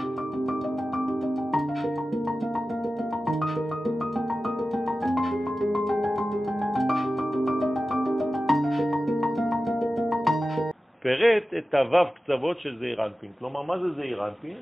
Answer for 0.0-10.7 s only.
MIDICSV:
0, 0, Header, 1, 2, 480
1, 0, Start_track
1, 0, Tempo, 594648
1, 1239, Time_signature, 3, 2, 24, 8
1, 1714, Tempo, 578592
1, 6514, Tempo, 592885
1, 8785, End_track
2, 0, Start_track
2, 0, Title_t, "Felt piano"
2, 0, Program_c, 0, 0
2, 0, Control_c, 0, 64, 127
2, 0, Note_on_c, 0, 48, 57
2, 0, Note_on_c, 0, 63, 40
2, 0, Note_on_c, 0, 79, 48
2, 0, Note_on_c, 0, 86, 62
2, 22, Note_on_c, 0, 67, 45
2, 103, Note_off_c, 0, 63, 0
2, 103, Note_off_c, 0, 86, 0
2, 143, Note_on_c, 0, 86, 40
2, 145, Note_on_c, 0, 63, 39
2, 223, Note_off_c, 0, 67, 0
2, 268, Note_on_c, 0, 60, 47
2, 268, Note_on_c, 0, 67, 49
2, 344, Note_off_c, 0, 86, 0
2, 345, Note_off_c, 0, 63, 0
2, 390, Note_on_c, 0, 63, 39
2, 391, Note_on_c, 0, 86, 50
2, 466, Note_off_c, 0, 67, 0
2, 467, Note_off_c, 0, 60, 0
2, 516, Note_on_c, 0, 75, 49
2, 517, Note_on_c, 0, 60, 44
2, 587, Note_off_c, 0, 63, 0
2, 588, Note_off_c, 0, 86, 0
2, 632, Note_off_c, 0, 79, 0
2, 632, Note_on_c, 0, 79, 43
2, 710, Note_off_c, 0, 75, 0
2, 711, Note_off_c, 0, 60, 0
2, 752, Note_on_c, 0, 86, 49
2, 753, Note_on_c, 0, 60, 43
2, 828, Note_off_c, 0, 79, 0
2, 871, Note_on_c, 0, 63, 39
2, 872, Note_on_c, 0, 67, 41
2, 948, Note_off_c, 0, 60, 0
2, 948, Note_off_c, 0, 86, 0
2, 988, Note_on_c, 0, 60, 38
2, 990, Note_on_c, 0, 75, 42
2, 1067, Note_off_c, 0, 63, 0
2, 1068, Note_off_c, 0, 67, 0
2, 1112, Note_on_c, 0, 79, 40
2, 1186, Note_off_c, 0, 60, 0
2, 1186, Note_off_c, 0, 75, 0
2, 1201, Note_off_c, 0, 48, 0
2, 1235, Note_off_c, 0, 79, 0
2, 1236, Note_on_c, 0, 50, 59
2, 1239, Note_on_c, 0, 82, 71
2, 1256, Control_c, 0, 64, 0
2, 1360, Note_on_c, 0, 77, 44
2, 1398, Control_c, 0, 64, 127
2, 1430, Note_off_c, 0, 82, 0
2, 1484, Note_on_c, 0, 70, 49
2, 1549, Note_off_c, 0, 77, 0
2, 1597, Note_on_c, 0, 82, 39
2, 1670, Note_off_c, 0, 70, 0
2, 1713, Note_on_c, 0, 58, 42
2, 1714, Note_on_c, 0, 70, 48
2, 1788, Note_off_c, 0, 82, 0
2, 1838, Note_on_c, 0, 82, 50
2, 1907, Note_off_c, 0, 58, 0
2, 1908, Note_off_c, 0, 70, 0
2, 1957, Note_on_c, 0, 58, 48
2, 1961, Note_on_c, 0, 77, 47
2, 2029, Note_off_c, 0, 82, 0
2, 2069, Note_on_c, 0, 82, 46
2, 2147, Note_off_c, 0, 58, 0
2, 2149, Note_off_c, 0, 77, 0
2, 2189, Note_on_c, 0, 58, 41
2, 2190, Note_on_c, 0, 77, 51
2, 2262, Note_off_c, 0, 82, 0
2, 2311, Note_on_c, 0, 70, 40
2, 2381, Note_off_c, 0, 58, 0
2, 2382, Note_off_c, 0, 77, 0
2, 2429, Note_on_c, 0, 77, 49
2, 2433, Note_on_c, 0, 58, 45
2, 2502, Note_off_c, 0, 70, 0
2, 2545, Note_on_c, 0, 82, 45
2, 2621, Note_off_c, 0, 77, 0
2, 2623, Note_off_c, 0, 58, 0
2, 2636, Note_off_c, 0, 50, 0
2, 2653, Note_off_c, 0, 82, 0
2, 2665, Note_on_c, 0, 82, 59
2, 2667, Note_on_c, 0, 51, 65
2, 2688, Control_c, 0, 64, 0
2, 2786, Note_on_c, 0, 87, 64
2, 2815, Control_c, 0, 64, 127
2, 2862, Note_off_c, 0, 82, 0
2, 2909, Note_on_c, 0, 70, 52
2, 2984, Note_off_c, 0, 87, 0
2, 3033, Note_on_c, 0, 87, 45
2, 3107, Note_off_c, 0, 70, 0
2, 3148, Note_on_c, 0, 58, 45
2, 3148, Note_on_c, 0, 70, 53
2, 3229, Note_off_c, 0, 87, 0
2, 3278, Note_on_c, 0, 87, 51
2, 3347, Note_off_c, 0, 58, 0
2, 3348, Note_off_c, 0, 70, 0
2, 3399, Note_on_c, 0, 58, 52
2, 3401, Note_on_c, 0, 79, 54
2, 3473, Note_off_c, 0, 87, 0
2, 3518, Note_on_c, 0, 82, 49
2, 3593, Note_off_c, 0, 58, 0
2, 3593, Note_off_c, 0, 79, 0
2, 3641, Note_on_c, 0, 87, 54
2, 3644, Note_on_c, 0, 58, 49
2, 3711, Note_off_c, 0, 82, 0
2, 3758, Note_on_c, 0, 70, 44
2, 3832, Note_off_c, 0, 87, 0
2, 3834, Note_off_c, 0, 58, 0
2, 3878, Note_on_c, 0, 58, 46
2, 3879, Note_on_c, 0, 79, 52
2, 3950, Note_off_c, 0, 70, 0
2, 3997, Note_on_c, 0, 82, 50
2, 4070, Note_off_c, 0, 58, 0
2, 4070, Note_off_c, 0, 79, 0
2, 4084, Note_off_c, 0, 51, 0
2, 4118, Note_off_c, 0, 82, 0
2, 4120, Note_on_c, 0, 80, 64
2, 4121, Note_on_c, 0, 41, 63
2, 4134, Control_c, 0, 64, 0
2, 4242, Note_on_c, 0, 84, 70
2, 4276, Control_c, 0, 64, 127
2, 4310, Note_off_c, 0, 80, 0
2, 4362, Note_on_c, 0, 68, 55
2, 4429, Note_off_c, 0, 84, 0
2, 4487, Note_on_c, 0, 84, 49
2, 4548, Note_off_c, 0, 68, 0
2, 4603, Note_on_c, 0, 68, 53
2, 4604, Note_on_c, 0, 56, 57
2, 4670, Note_off_c, 0, 84, 0
2, 4722, Note_on_c, 0, 84, 60
2, 4788, Note_off_c, 0, 68, 0
2, 4789, Note_off_c, 0, 56, 0
2, 4838, Note_on_c, 0, 56, 58
2, 4840, Note_on_c, 0, 79, 61
2, 4908, Note_off_c, 0, 84, 0
2, 4963, Note_on_c, 0, 80, 54
2, 5027, Note_off_c, 0, 56, 0
2, 5028, Note_off_c, 0, 79, 0
2, 5078, Note_on_c, 0, 56, 59
2, 5079, Note_on_c, 0, 84, 57
2, 5150, Note_off_c, 0, 80, 0
2, 5199, Note_on_c, 0, 68, 51
2, 5267, Note_off_c, 0, 56, 0
2, 5268, Note_off_c, 0, 84, 0
2, 5323, Note_on_c, 0, 56, 52
2, 5324, Note_on_c, 0, 79, 55
2, 5387, Note_off_c, 0, 68, 0
2, 5440, Note_on_c, 0, 80, 56
2, 5510, Note_off_c, 0, 56, 0
2, 5510, Note_off_c, 0, 79, 0
2, 5520, Note_off_c, 0, 41, 0
2, 5555, Note_on_c, 0, 79, 72
2, 5556, Note_off_c, 0, 80, 0
2, 5556, Note_on_c, 0, 48, 73
2, 5565, Control_c, 0, 64, 0
2, 5669, Note_on_c, 0, 63, 53
2, 5671, Note_on_c, 0, 86, 78
2, 5698, Control_c, 0, 64, 127
2, 5746, Note_off_c, 0, 79, 0
2, 5792, Note_on_c, 0, 67, 54
2, 5864, Note_off_c, 0, 63, 0
2, 5865, Note_off_c, 0, 86, 0
2, 5912, Note_on_c, 0, 86, 51
2, 5915, Note_on_c, 0, 63, 47
2, 5985, Note_off_c, 0, 67, 0
2, 6032, Note_on_c, 0, 67, 61
2, 6034, Note_on_c, 0, 60, 56
2, 6105, Note_off_c, 0, 86, 0
2, 6106, Note_off_c, 0, 63, 0
2, 6152, Note_on_c, 0, 63, 59
2, 6153, Note_on_c, 0, 86, 59
2, 6225, Note_off_c, 0, 67, 0
2, 6226, Note_off_c, 0, 60, 0
2, 6267, Note_on_c, 0, 60, 56
2, 6270, Note_on_c, 0, 75, 68
2, 6345, Note_off_c, 0, 63, 0
2, 6346, Note_off_c, 0, 86, 0
2, 6389, Note_on_c, 0, 79, 59
2, 6463, Note_off_c, 0, 60, 0
2, 6465, Note_off_c, 0, 75, 0
2, 6511, Note_on_c, 0, 60, 57
2, 6513, Note_on_c, 0, 86, 63
2, 6583, Note_off_c, 0, 79, 0
2, 6632, Note_on_c, 0, 67, 57
2, 6634, Note_on_c, 0, 63, 55
2, 6702, Note_off_c, 0, 60, 0
2, 6703, Note_off_c, 0, 86, 0
2, 6749, Note_on_c, 0, 75, 62
2, 6752, Note_on_c, 0, 60, 57
2, 6823, Note_off_c, 0, 67, 0
2, 6824, Note_off_c, 0, 63, 0
2, 6862, Note_on_c, 0, 79, 60
2, 6940, Note_off_c, 0, 75, 0
2, 6942, Note_off_c, 0, 60, 0
2, 6959, Note_off_c, 0, 48, 0
2, 6985, Note_off_c, 0, 79, 0
2, 6985, Note_on_c, 0, 82, 92
2, 6986, Note_on_c, 0, 50, 83
2, 7004, Control_c, 0, 64, 0
2, 7103, Note_on_c, 0, 77, 59
2, 7145, Control_c, 0, 64, 127
2, 7177, Note_off_c, 0, 82, 0
2, 7226, Note_on_c, 0, 70, 59
2, 7296, Note_off_c, 0, 77, 0
2, 7339, Note_on_c, 0, 82, 52
2, 7417, Note_off_c, 0, 70, 0
2, 7457, Note_on_c, 0, 58, 56
2, 7460, Note_on_c, 0, 70, 64
2, 7534, Note_off_c, 0, 82, 0
2, 7583, Note_on_c, 0, 82, 62
2, 7654, Note_off_c, 0, 58, 0
2, 7655, Note_off_c, 0, 70, 0
2, 7700, Note_on_c, 0, 77, 64
2, 7701, Note_on_c, 0, 58, 54
2, 7776, Note_off_c, 0, 82, 0
2, 7818, Note_on_c, 0, 82, 53
2, 7895, Note_off_c, 0, 77, 0
2, 7896, Note_off_c, 0, 58, 0
2, 7936, Note_on_c, 0, 77, 58
2, 7937, Note_on_c, 0, 58, 52
2, 8014, Note_off_c, 0, 82, 0
2, 8057, Note_on_c, 0, 70, 57
2, 8134, Note_off_c, 0, 77, 0
2, 8135, Note_off_c, 0, 58, 0
2, 8185, Note_on_c, 0, 58, 51
2, 8185, Note_on_c, 0, 77, 53
2, 8256, Note_off_c, 0, 70, 0
2, 8304, Note_on_c, 0, 82, 57
2, 8381, Note_off_c, 0, 58, 0
2, 8381, Note_off_c, 0, 77, 0
2, 8398, Note_off_c, 0, 50, 0
2, 8411, Note_off_c, 0, 82, 0
2, 8423, Note_on_c, 0, 82, 95
2, 8424, Note_on_c, 0, 51, 68
2, 8447, Control_c, 0, 64, 0
2, 8544, Note_on_c, 0, 79, 51
2, 8589, Control_c, 0, 64, 127
2, 8622, Note_off_c, 0, 82, 0
2, 8671, Note_on_c, 0, 70, 56
2, 8742, Note_off_c, 0, 79, 0
2, 8785, Note_off_c, 0, 51, 0
2, 8785, Note_off_c, 0, 70, 0
2, 8785, End_track
0, 0, End_of_file